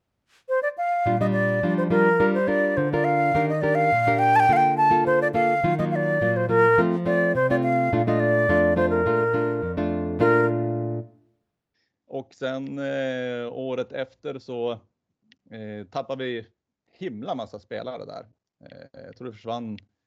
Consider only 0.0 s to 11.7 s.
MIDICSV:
0, 0, Header, 1, 3, 480
1, 0, Start_track
1, 0, Key_signature, -2, "major"
1, 0, Tempo, 570885
1, 894, Time_signature, 4, 2, 24, 8
1, 9870, End_track
2, 0, Start_track
2, 0, Title_t, "Flute"
2, 0, Program_c, 0, 73
2, 412, Note_on_c, 0, 72, 72
2, 521, Note_off_c, 0, 72, 0
2, 527, Note_on_c, 0, 74, 79
2, 577, Note_off_c, 0, 74, 0
2, 654, Note_on_c, 0, 77, 78
2, 989, Note_off_c, 0, 77, 0
2, 1015, Note_on_c, 0, 75, 73
2, 1066, Note_off_c, 0, 75, 0
2, 1117, Note_on_c, 0, 74, 78
2, 1460, Note_off_c, 0, 74, 0
2, 1494, Note_on_c, 0, 72, 73
2, 1545, Note_off_c, 0, 72, 0
2, 1602, Note_on_c, 0, 70, 89
2, 1943, Note_off_c, 0, 70, 0
2, 1970, Note_on_c, 0, 72, 81
2, 2082, Note_on_c, 0, 74, 89
2, 2095, Note_off_c, 0, 72, 0
2, 2329, Note_on_c, 0, 72, 75
2, 2341, Note_off_c, 0, 74, 0
2, 2453, Note_off_c, 0, 72, 0
2, 2459, Note_on_c, 0, 74, 78
2, 2560, Note_on_c, 0, 77, 89
2, 2572, Note_off_c, 0, 74, 0
2, 2929, Note_off_c, 0, 77, 0
2, 2936, Note_on_c, 0, 75, 81
2, 3039, Note_on_c, 0, 74, 86
2, 3052, Note_off_c, 0, 75, 0
2, 3154, Note_on_c, 0, 77, 99
2, 3166, Note_off_c, 0, 74, 0
2, 3521, Note_on_c, 0, 79, 111
2, 3533, Note_off_c, 0, 77, 0
2, 3664, Note_on_c, 0, 81, 102
2, 3672, Note_off_c, 0, 79, 0
2, 3697, Note_on_c, 0, 79, 111
2, 3705, Note_off_c, 0, 81, 0
2, 3807, Note_on_c, 0, 77, 102
2, 3815, Note_off_c, 0, 79, 0
2, 3840, Note_on_c, 0, 79, 111
2, 3848, Note_off_c, 0, 77, 0
2, 4008, Note_off_c, 0, 79, 0
2, 4013, Note_on_c, 0, 81, 97
2, 4239, Note_off_c, 0, 81, 0
2, 4257, Note_on_c, 0, 72, 80
2, 4370, Note_off_c, 0, 72, 0
2, 4388, Note_on_c, 0, 74, 90
2, 4439, Note_off_c, 0, 74, 0
2, 4489, Note_on_c, 0, 77, 89
2, 4829, Note_off_c, 0, 77, 0
2, 4864, Note_on_c, 0, 75, 81
2, 4915, Note_off_c, 0, 75, 0
2, 4971, Note_on_c, 0, 77, 82
2, 5007, Note_on_c, 0, 74, 89
2, 5016, Note_off_c, 0, 77, 0
2, 5351, Note_on_c, 0, 72, 79
2, 5364, Note_off_c, 0, 74, 0
2, 5450, Note_off_c, 0, 72, 0
2, 5455, Note_on_c, 0, 70, 99
2, 5719, Note_off_c, 0, 70, 0
2, 5935, Note_on_c, 0, 74, 86
2, 6160, Note_off_c, 0, 74, 0
2, 6184, Note_on_c, 0, 72, 81
2, 6293, Note_off_c, 0, 72, 0
2, 6307, Note_on_c, 0, 74, 81
2, 6358, Note_off_c, 0, 74, 0
2, 6415, Note_on_c, 0, 77, 86
2, 6751, Note_off_c, 0, 77, 0
2, 6784, Note_on_c, 0, 75, 76
2, 6893, Note_on_c, 0, 74, 89
2, 6905, Note_off_c, 0, 75, 0
2, 7367, Note_off_c, 0, 74, 0
2, 7372, Note_on_c, 0, 72, 74
2, 7477, Note_off_c, 0, 72, 0
2, 7482, Note_on_c, 0, 70, 74
2, 8173, Note_off_c, 0, 70, 0
2, 8575, Note_on_c, 0, 70, 88
2, 8797, Note_off_c, 0, 70, 0
2, 9870, End_track
3, 0, Start_track
3, 0, Title_t, "Nylon-string guitar"
3, 0, Program_c, 1, 24
3, 889, Note_on_c, 1, 46, 71
3, 890, Note_on_c, 1, 55, 60
3, 895, Note_on_c, 1, 62, 51
3, 897, Note_on_c, 1, 65, 65
3, 964, Note_off_c, 1, 55, 0
3, 965, Note_off_c, 1, 62, 0
3, 968, Note_off_c, 1, 65, 0
3, 1015, Note_on_c, 1, 55, 59
3, 1019, Note_on_c, 1, 62, 52
3, 1022, Note_on_c, 1, 65, 67
3, 1337, Note_off_c, 1, 55, 0
3, 1338, Note_off_c, 1, 62, 0
3, 1340, Note_off_c, 1, 65, 0
3, 1349, Note_off_c, 1, 46, 0
3, 1371, Note_on_c, 1, 53, 67
3, 1372, Note_on_c, 1, 55, 53
3, 1375, Note_on_c, 1, 62, 52
3, 1380, Note_on_c, 1, 65, 62
3, 1574, Note_off_c, 1, 55, 0
3, 1577, Note_off_c, 1, 62, 0
3, 1578, Note_off_c, 1, 65, 0
3, 1601, Note_on_c, 1, 55, 58
3, 1604, Note_on_c, 1, 62, 52
3, 1608, Note_on_c, 1, 65, 56
3, 1750, Note_off_c, 1, 55, 0
3, 1750, Note_off_c, 1, 62, 0
3, 1753, Note_off_c, 1, 65, 0
3, 1830, Note_off_c, 1, 53, 0
3, 1848, Note_on_c, 1, 62, 49
3, 1849, Note_on_c, 1, 55, 67
3, 1852, Note_on_c, 1, 65, 56
3, 1856, Note_on_c, 1, 70, 61
3, 1992, Note_off_c, 1, 62, 0
3, 1995, Note_off_c, 1, 65, 0
3, 1997, Note_off_c, 1, 70, 0
3, 2082, Note_on_c, 1, 62, 53
3, 2087, Note_on_c, 1, 65, 45
3, 2090, Note_on_c, 1, 70, 54
3, 2309, Note_off_c, 1, 55, 0
3, 2333, Note_on_c, 1, 50, 68
3, 2411, Note_off_c, 1, 62, 0
3, 2414, Note_off_c, 1, 65, 0
3, 2414, Note_off_c, 1, 70, 0
3, 2461, Note_on_c, 1, 62, 55
3, 2466, Note_on_c, 1, 65, 56
3, 2469, Note_on_c, 1, 70, 60
3, 2791, Note_off_c, 1, 50, 0
3, 2800, Note_off_c, 1, 62, 0
3, 2802, Note_off_c, 1, 65, 0
3, 2804, Note_off_c, 1, 70, 0
3, 2813, Note_on_c, 1, 51, 69
3, 2816, Note_on_c, 1, 62, 57
3, 2816, Note_on_c, 1, 67, 53
3, 2824, Note_on_c, 1, 70, 58
3, 2957, Note_off_c, 1, 62, 0
3, 2959, Note_off_c, 1, 67, 0
3, 2960, Note_off_c, 1, 70, 0
3, 3048, Note_on_c, 1, 62, 46
3, 3052, Note_on_c, 1, 67, 44
3, 3056, Note_on_c, 1, 70, 52
3, 3272, Note_off_c, 1, 51, 0
3, 3278, Note_off_c, 1, 62, 0
3, 3280, Note_off_c, 1, 67, 0
3, 3282, Note_off_c, 1, 70, 0
3, 3296, Note_on_c, 1, 46, 72
3, 3423, Note_on_c, 1, 62, 58
3, 3427, Note_on_c, 1, 67, 61
3, 3430, Note_on_c, 1, 70, 61
3, 3743, Note_off_c, 1, 62, 0
3, 3744, Note_off_c, 1, 67, 0
3, 3746, Note_off_c, 1, 70, 0
3, 3754, Note_off_c, 1, 46, 0
3, 3776, Note_on_c, 1, 50, 68
3, 3776, Note_on_c, 1, 58, 61
3, 3779, Note_on_c, 1, 65, 59
3, 3783, Note_on_c, 1, 69, 60
3, 4099, Note_off_c, 1, 58, 0
3, 4101, Note_off_c, 1, 65, 0
3, 4102, Note_off_c, 1, 69, 0
3, 4125, Note_on_c, 1, 58, 69
3, 4129, Note_on_c, 1, 65, 56
3, 4132, Note_on_c, 1, 69, 66
3, 4234, Note_off_c, 1, 50, 0
3, 4262, Note_on_c, 1, 50, 62
3, 4454, Note_off_c, 1, 58, 0
3, 4455, Note_off_c, 1, 65, 0
3, 4458, Note_off_c, 1, 69, 0
3, 4492, Note_on_c, 1, 58, 57
3, 4497, Note_on_c, 1, 65, 57
3, 4499, Note_on_c, 1, 69, 59
3, 4650, Note_off_c, 1, 58, 0
3, 4653, Note_off_c, 1, 65, 0
3, 4653, Note_off_c, 1, 69, 0
3, 4717, Note_off_c, 1, 50, 0
3, 4739, Note_on_c, 1, 51, 73
3, 4741, Note_on_c, 1, 54, 59
3, 4746, Note_on_c, 1, 58, 59
3, 4746, Note_on_c, 1, 65, 62
3, 4812, Note_off_c, 1, 54, 0
3, 4813, Note_off_c, 1, 58, 0
3, 4815, Note_off_c, 1, 65, 0
3, 4867, Note_on_c, 1, 54, 56
3, 4872, Note_on_c, 1, 58, 64
3, 4874, Note_on_c, 1, 65, 69
3, 5185, Note_off_c, 1, 54, 0
3, 5187, Note_off_c, 1, 58, 0
3, 5189, Note_off_c, 1, 65, 0
3, 5196, Note_off_c, 1, 51, 0
3, 5224, Note_on_c, 1, 46, 76
3, 5225, Note_on_c, 1, 54, 57
3, 5230, Note_on_c, 1, 65, 61
3, 5232, Note_on_c, 1, 58, 53
3, 5423, Note_off_c, 1, 54, 0
3, 5425, Note_off_c, 1, 58, 0
3, 5426, Note_off_c, 1, 65, 0
3, 5454, Note_on_c, 1, 54, 60
3, 5460, Note_on_c, 1, 58, 57
3, 5461, Note_on_c, 1, 65, 62
3, 5599, Note_off_c, 1, 54, 0
3, 5600, Note_off_c, 1, 58, 0
3, 5601, Note_off_c, 1, 65, 0
3, 5678, Note_off_c, 1, 46, 0
3, 5700, Note_on_c, 1, 53, 74
3, 5702, Note_on_c, 1, 57, 62
3, 5704, Note_on_c, 1, 60, 49
3, 5708, Note_on_c, 1, 65, 62
3, 5841, Note_off_c, 1, 57, 0
3, 5843, Note_off_c, 1, 60, 0
3, 5845, Note_off_c, 1, 65, 0
3, 5932, Note_on_c, 1, 57, 51
3, 5935, Note_on_c, 1, 60, 53
3, 5940, Note_on_c, 1, 65, 64
3, 6156, Note_off_c, 1, 53, 0
3, 6161, Note_off_c, 1, 57, 0
3, 6163, Note_off_c, 1, 60, 0
3, 6164, Note_off_c, 1, 65, 0
3, 6178, Note_on_c, 1, 48, 62
3, 6307, Note_on_c, 1, 57, 57
3, 6310, Note_on_c, 1, 60, 52
3, 6314, Note_on_c, 1, 65, 58
3, 6634, Note_off_c, 1, 48, 0
3, 6643, Note_off_c, 1, 57, 0
3, 6645, Note_off_c, 1, 60, 0
3, 6646, Note_off_c, 1, 65, 0
3, 6664, Note_on_c, 1, 46, 67
3, 6666, Note_on_c, 1, 57, 52
3, 6667, Note_on_c, 1, 62, 57
3, 6674, Note_on_c, 1, 65, 62
3, 6734, Note_off_c, 1, 57, 0
3, 6735, Note_off_c, 1, 62, 0
3, 6737, Note_off_c, 1, 65, 0
3, 6787, Note_on_c, 1, 57, 57
3, 6792, Note_on_c, 1, 62, 60
3, 6795, Note_on_c, 1, 65, 65
3, 7104, Note_off_c, 1, 57, 0
3, 7106, Note_off_c, 1, 62, 0
3, 7108, Note_off_c, 1, 65, 0
3, 7117, Note_off_c, 1, 46, 0
3, 7138, Note_on_c, 1, 41, 69
3, 7141, Note_on_c, 1, 57, 59
3, 7141, Note_on_c, 1, 62, 60
3, 7148, Note_on_c, 1, 65, 63
3, 7340, Note_off_c, 1, 57, 0
3, 7341, Note_off_c, 1, 62, 0
3, 7343, Note_off_c, 1, 65, 0
3, 7368, Note_on_c, 1, 57, 51
3, 7372, Note_on_c, 1, 62, 56
3, 7376, Note_on_c, 1, 65, 59
3, 7573, Note_off_c, 1, 57, 0
3, 7576, Note_off_c, 1, 62, 0
3, 7577, Note_off_c, 1, 65, 0
3, 7593, Note_off_c, 1, 41, 0
3, 7616, Note_on_c, 1, 46, 74
3, 7617, Note_on_c, 1, 57, 52
3, 7622, Note_on_c, 1, 62, 54
3, 7624, Note_on_c, 1, 65, 63
3, 7757, Note_off_c, 1, 57, 0
3, 7759, Note_off_c, 1, 62, 0
3, 7761, Note_off_c, 1, 65, 0
3, 7848, Note_on_c, 1, 57, 54
3, 7851, Note_on_c, 1, 62, 48
3, 7857, Note_on_c, 1, 65, 55
3, 8072, Note_off_c, 1, 46, 0
3, 8076, Note_off_c, 1, 57, 0
3, 8079, Note_off_c, 1, 62, 0
3, 8080, Note_off_c, 1, 65, 0
3, 8092, Note_on_c, 1, 41, 55
3, 8217, Note_on_c, 1, 57, 61
3, 8220, Note_on_c, 1, 62, 58
3, 8224, Note_on_c, 1, 65, 62
3, 8548, Note_off_c, 1, 41, 0
3, 8556, Note_off_c, 1, 57, 0
3, 8556, Note_off_c, 1, 62, 0
3, 8559, Note_off_c, 1, 65, 0
3, 8568, Note_on_c, 1, 46, 56
3, 8575, Note_on_c, 1, 57, 64
3, 8580, Note_on_c, 1, 62, 71
3, 8585, Note_on_c, 1, 65, 68
3, 9239, Note_off_c, 1, 46, 0
3, 9239, Note_off_c, 1, 57, 0
3, 9239, Note_off_c, 1, 62, 0
3, 9239, Note_off_c, 1, 65, 0
3, 9870, End_track
0, 0, End_of_file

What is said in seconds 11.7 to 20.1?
och sen eh, året efter så eh, tappade vi himla massa spelare där. Eh, jag tror det försvann